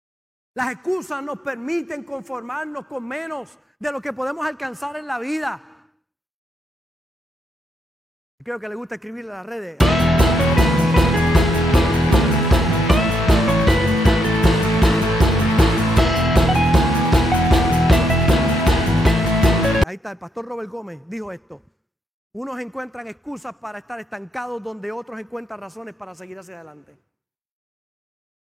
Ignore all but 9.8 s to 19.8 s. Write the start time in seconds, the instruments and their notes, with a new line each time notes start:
9.80 picked electric bass E1, distorted electric guitar E2 B2 E3, transistor combo organ G#4 B4 E5, electric slide guitar E5, kick, snare, crash
9.99 picked electric bass E1, distorted electric guitar E2 B2 E3, transistor combo organ G#4 B4 E5, shaker
10.19 picked electric bass E1, distorted electric guitar E2 B2 E3, transistor combo organ G#4 B4 E5, kick, snare, open hi-hat, shaker
10.38 picked electric bass E1, distorted electric guitar E2 B2 E3, transistor combo organ G#4 B4 F#5, electric slide guitar C#5, shaker
10.57 picked electric bass D2, distorted electric guitar E2 B2 E3, transistor combo organ G#4 B4 C#5, electric slide guitar B4, kick, snare, open hi-hat, shaker
10.77 distorted electric guitar E2 B2 E3, transistor combo organ G#4 B4 C#5, shaker
10.94 picked electric bass E1, distorted electric guitar E2 B2 E3, transistor combo organ G#4 B4 E5, electric slide guitar B4, kick, snare, open hi-hat, shaker
11.14 picked electric bass E1, distorted electric guitar E2 B2 E3, electric slide guitar G#4, transistor combo organ G#4 B4 D5, shaker
11.26 shaker
11.34 picked electric bass E1, distorted electric guitar E2 B2 E3, transistor combo organ G#4 B4 E5, kick, snare, open hi-hat, shaker
11.53 picked electric bass E1, distorted electric guitar E2 B2 E3, transistor combo organ G#4 B4 E5, shaker
11.72 picked electric bass E1, distorted electric guitar E2 B2 E3, transistor combo organ G#4 B4 D5, kick, snare, open hi-hat, shaker
11.91 picked electric bass E1, distorted electric guitar E2 B2 E3, transistor combo organ G#4 B4 F#5, shaker
12.02 shaker
12.11 picked electric bass D2, distorted electric guitar E2 B2 E3, transistor combo organ G#4 B4 D5, kick, snare, open hi-hat, shaker
12.30 distorted electric guitar E2 B2 E3, transistor combo organ G#4 B4 E5, shaker
12.42 shaker
12.50 picked electric bass E1, distorted electric guitar E2 B2 E3, transistor combo organ G#4 B4 E5, kick, snare, open hi-hat, shaker
12.69 picked electric bass G#1, distorted electric guitar E2 B2 E3, transistor combo organ G#4 B4 E5
12.73 shaker
12.83 shaker
12.89 picked electric bass A1, distorted electric guitar A2 E3 A3, transistor combo organ A4 C#5 E5, electric slide guitar E5, kick, snare, open hi-hat, shaker
13.08 picked electric bass A1, distorted electric guitar A2 E3 A3, transistor combo organ A4 C#5 E5, shaker
13.28 picked electric bass A1, distorted electric guitar A2 E3 A3, transistor combo organ A4 C#5 E5, kick, snare, open hi-hat, shaker
13.36 electric slide guitar D5
13.46 picked electric bass A1, distorted electric guitar A2 E3 A3, transistor combo organ A4 C#5 E5, electric slide guitar C#5, shaker
13.60 shaker
13.66 picked electric bass F#1, distorted electric guitar A2 E3 A3, transistor combo organ A4 C#5 F#5, electric slide guitar B4, kick, snare, open hi-hat, shaker
13.85 distorted electric guitar A2 E3 A3, transistor combo organ A4 C#5 F#5, shaker
13.96 shaker
14.05 picked electric bass A1, distorted electric guitar A2 E3 A3, transistor combo organ A4 C#5 E5, electric slide guitar B4, kick, snare, open hi-hat, shaker
14.24 picked electric bass A1, distorted electric guitar A2 E3 A3, electric slide guitar A4, transistor combo organ A4 C#5 E5, shaker
14.34 shaker
14.43 picked electric bass A1, distorted electric guitar A2 E3 A3, transistor combo organ A4 C#5 F#5, kick, snare, open hi-hat, shaker
14.62 picked electric bass A1, distorted electric guitar A2 E3 A3, transistor combo organ A4 C#5 E5, shaker
14.73 shaker
14.82 picked electric bass A1, distorted electric guitar A2 E3 A3, transistor combo organ A4 C#5 E5, kick, snare, open hi-hat, shaker
14.93 shaker
15.01 picked electric bass A1, distorted electric guitar A2 E3 A3, transistor combo organ A4 C#5 E5, shaker
15.20 picked electric bass F#1, distorted electric guitar A2 E3 A3, transistor combo organ A4 C#5 E5, kick, snare, open hi-hat, shaker
15.39 distorted electric guitar A2 E3 A3, transistor combo organ A4 C#5 E5, shaker
15.50 shaker
15.58 picked electric bass A1, distorted electric guitar A2 E3 A3, transistor combo organ A4 C#5 E5, kick, snare, open hi-hat, shaker
15.69 shaker
15.78 picked electric bass A1, distorted electric guitar A2 E3 A3, transistor combo organ A4 C#5 E5, shaker
15.88 shaker
15.96 picked electric bass E1, distorted electric guitar E2 B2 E3, transistor combo organ G#4 B4 E5, electric slide guitar E5, kick, snare, crash, shaker
16.15 picked electric bass E1, distorted electric guitar E2 B2 E3, transistor combo organ G#4 B4 E5, shaker
16.34 picked electric bass E1, distorted electric guitar E2 B2 E3, transistor combo organ G#4 B4 E5, kick, snare, open hi-hat, shaker
16.49 electric slide guitar F#5
16.54 picked electric bass E1, distorted electric guitar E2 B2 E3, transistor combo organ G#4 B4 E5, electric slide guitar G#5, shaker
16.65 shaker
16.73 picked electric bass D2, distorted electric guitar E2 B2 E3, transistor combo organ G#4 B4 C#5, kick, snare, open hi-hat, shaker
16.91 distorted electric guitar E2 B2, transistor combo organ G#4 B4 D5, shaker
16.96 distorted electric guitar E3
17.05 shaker
17.12 picked electric bass E1, distorted electric guitar E2 B2 E3, transistor combo organ G#4 B4 F#5, kick, snare, open hi-hat, shaker
17.30 picked electric bass E1, distorted electric guitar E2 B2, transistor combo organ G#4 B4 E5, electric slide guitar F#5
17.34 distorted electric guitar E3, shaker
17.44 shaker
17.50 picked electric bass E1, distorted electric guitar E2 B2 E3, transistor combo organ G#4 B4 D5, kick, snare, open hi-hat, shaker
17.70 picked electric bass E1, distorted electric guitar E2 B2 E3, transistor combo organ G#4 B4 E5, shaker
17.89 picked electric bass E1, distorted electric guitar E2 B2 E3, transistor combo organ G#4 B4 D5, kick, snare, open hi-hat, shaker
17.93 electric slide guitar E5
18.09 picked electric bass E1, distorted electric guitar E2 B2 E3, transistor combo organ G#4 B4 E5, electric slide guitar E5, shaker
18.20 shaker
18.28 picked electric bass D2, distorted electric guitar E2 B2 E3, transistor combo organ G#4 B4 C#5, kick, snare, open hi-hat, shaker
18.48 distorted electric guitar E2 B2 E3, transistor combo organ G#4 B4 E5, shaker
18.59 shaker
18.67 picked electric bass E1, distorted electric guitar E2 B2 E3, transistor combo organ G#4 B4 F#5, kick, snare, open hi-hat, shaker
18.84 picked electric bass G#1, distorted electric guitar E2 B2 E3, transistor combo organ G#4 B4 F#5, shaker
18.97 shaker
19.03 picked electric bass A1, distorted electric guitar A2 E3, transistor combo organ A4 C#5 E5, kick, snare, open hi-hat, shaker
19.07 distorted electric guitar A3, electric slide guitar E5
19.23 picked electric bass A1, distorted electric guitar A2 E3 A3, transistor combo organ A4 C#5 E5, shaker
19.43 picked electric bass A1, distorted electric guitar A2 E3 A3, transistor combo organ A4 C#5 E5, kick, snare, open hi-hat, shaker
19.62 picked electric bass A1, distorted electric guitar A2 E3 A3, transistor combo organ A4 C#5 E5, electric slide guitar C#5, shaker
19.75 electric slide guitar C#5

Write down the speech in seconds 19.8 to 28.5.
Ahí está, el pastor Robert Gómez dijo esto. Unos encuentran excusas para estar estancados donde otros encuentran razones para seguir hacia adelante.